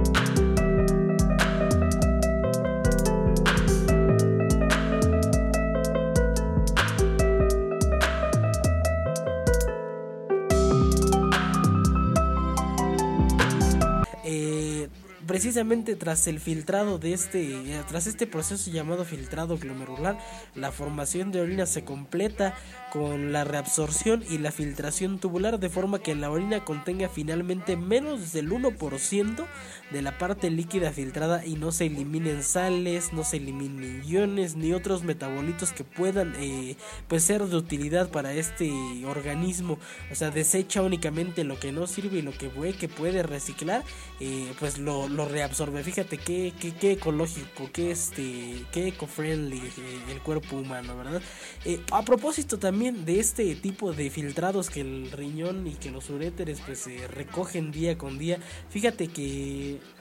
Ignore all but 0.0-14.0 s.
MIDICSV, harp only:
0, 0, Header, 1, 2, 480
1, 0, Start_track
1, 0, Tempo, 413793
1, 662, Time_signature, 4, 2, 24, 8
1, 16289, End_track
2, 0, Start_track
2, 0, Title_t, "Harp"
2, 0, Program_c, 0, 46
2, 0, Note_on_c, 0, 69, 80
2, 0, Note_on_c, 0, 71, 81
2, 0, Note_on_c, 0, 76, 112
2, 423, Note_on_c, 0, 67, 81
2, 657, Note_off_c, 0, 76, 0
2, 661, Note_on_c, 0, 76, 106
2, 904, Note_on_c, 0, 75, 76
2, 974, Note_off_c, 0, 76, 0
2, 1264, Note_on_c, 0, 76, 79
2, 1334, Note_off_c, 0, 75, 0
2, 1504, Note_on_c, 0, 75, 83
2, 1573, Note_off_c, 0, 76, 0
2, 1620, Note_on_c, 0, 76, 98
2, 1690, Note_off_c, 0, 75, 0
2, 1839, Note_off_c, 0, 71, 0
2, 1859, Note_on_c, 0, 75, 84
2, 1928, Note_off_c, 0, 76, 0
2, 2106, Note_on_c, 0, 76, 89
2, 2175, Note_off_c, 0, 75, 0
2, 2246, Note_off_c, 0, 69, 0
2, 2338, Note_off_c, 0, 76, 0
2, 2343, Note_on_c, 0, 76, 81
2, 2575, Note_off_c, 0, 76, 0
2, 2580, Note_on_c, 0, 76, 104
2, 2823, Note_on_c, 0, 72, 88
2, 3063, Note_off_c, 0, 72, 0
2, 3067, Note_on_c, 0, 72, 100
2, 3153, Note_off_c, 0, 67, 0
2, 3298, Note_on_c, 0, 71, 82
2, 3367, Note_off_c, 0, 72, 0
2, 3545, Note_on_c, 0, 69, 82
2, 4265, Note_on_c, 0, 67, 75
2, 4497, Note_off_c, 0, 76, 0
2, 4502, Note_on_c, 0, 76, 108
2, 4741, Note_on_c, 0, 75, 76
2, 4810, Note_off_c, 0, 76, 0
2, 5101, Note_on_c, 0, 76, 87
2, 5170, Note_off_c, 0, 75, 0
2, 5347, Note_on_c, 0, 75, 79
2, 5416, Note_off_c, 0, 76, 0
2, 5460, Note_on_c, 0, 76, 87
2, 5530, Note_off_c, 0, 75, 0
2, 5674, Note_off_c, 0, 71, 0
2, 5705, Note_on_c, 0, 75, 87
2, 5774, Note_off_c, 0, 76, 0
2, 5943, Note_on_c, 0, 76, 81
2, 6013, Note_off_c, 0, 75, 0
2, 6093, Note_off_c, 0, 69, 0
2, 6182, Note_off_c, 0, 76, 0
2, 6186, Note_on_c, 0, 76, 78
2, 6416, Note_off_c, 0, 76, 0
2, 6421, Note_on_c, 0, 76, 107
2, 6664, Note_on_c, 0, 72, 82
2, 6893, Note_off_c, 0, 72, 0
2, 6898, Note_on_c, 0, 72, 96
2, 6995, Note_off_c, 0, 67, 0
2, 7141, Note_on_c, 0, 71, 89
2, 7211, Note_off_c, 0, 72, 0
2, 7382, Note_on_c, 0, 69, 83
2, 8102, Note_on_c, 0, 67, 76
2, 8337, Note_off_c, 0, 76, 0
2, 8342, Note_on_c, 0, 76, 114
2, 8584, Note_on_c, 0, 75, 84
2, 8654, Note_off_c, 0, 76, 0
2, 8945, Note_on_c, 0, 76, 78
2, 9014, Note_off_c, 0, 75, 0
2, 9184, Note_on_c, 0, 75, 83
2, 9254, Note_off_c, 0, 76, 0
2, 9304, Note_on_c, 0, 76, 96
2, 9374, Note_off_c, 0, 75, 0
2, 9518, Note_off_c, 0, 71, 0
2, 9539, Note_on_c, 0, 75, 88
2, 9609, Note_off_c, 0, 76, 0
2, 9782, Note_on_c, 0, 76, 87
2, 9852, Note_off_c, 0, 75, 0
2, 9929, Note_off_c, 0, 69, 0
2, 10021, Note_off_c, 0, 76, 0
2, 10026, Note_on_c, 0, 76, 81
2, 10256, Note_off_c, 0, 76, 0
2, 10261, Note_on_c, 0, 76, 107
2, 10505, Note_on_c, 0, 72, 85
2, 10740, Note_off_c, 0, 72, 0
2, 10745, Note_on_c, 0, 72, 92
2, 10832, Note_off_c, 0, 67, 0
2, 10982, Note_on_c, 0, 71, 84
2, 11052, Note_off_c, 0, 72, 0
2, 11223, Note_on_c, 0, 69, 95
2, 11943, Note_on_c, 0, 67, 79
2, 12181, Note_on_c, 0, 88, 105
2, 12260, Note_off_c, 0, 76, 0
2, 12420, Note_on_c, 0, 87, 73
2, 12490, Note_off_c, 0, 88, 0
2, 12782, Note_on_c, 0, 88, 83
2, 12851, Note_off_c, 0, 87, 0
2, 13022, Note_on_c, 0, 87, 84
2, 13091, Note_off_c, 0, 88, 0
2, 13140, Note_on_c, 0, 88, 84
2, 13210, Note_off_c, 0, 87, 0
2, 13359, Note_off_c, 0, 71, 0
2, 13388, Note_on_c, 0, 87, 86
2, 13457, Note_off_c, 0, 88, 0
2, 13625, Note_on_c, 0, 88, 85
2, 13695, Note_off_c, 0, 87, 0
2, 13770, Note_off_c, 0, 69, 0
2, 13859, Note_off_c, 0, 88, 0
2, 13863, Note_on_c, 0, 88, 83
2, 14100, Note_off_c, 0, 88, 0
2, 14104, Note_on_c, 0, 88, 112
2, 14344, Note_on_c, 0, 84, 88
2, 14578, Note_off_c, 0, 84, 0
2, 14583, Note_on_c, 0, 84, 93
2, 14673, Note_off_c, 0, 67, 0
2, 14824, Note_on_c, 0, 83, 84
2, 14894, Note_off_c, 0, 84, 0
2, 15061, Note_on_c, 0, 81, 86
2, 15423, Note_off_c, 0, 88, 0
2, 15784, Note_on_c, 0, 79, 81
2, 16022, Note_on_c, 0, 88, 114
2, 16289, Note_off_c, 0, 79, 0
2, 16289, Note_off_c, 0, 81, 0
2, 16289, Note_off_c, 0, 83, 0
2, 16289, Note_off_c, 0, 88, 0
2, 16289, End_track
0, 0, End_of_file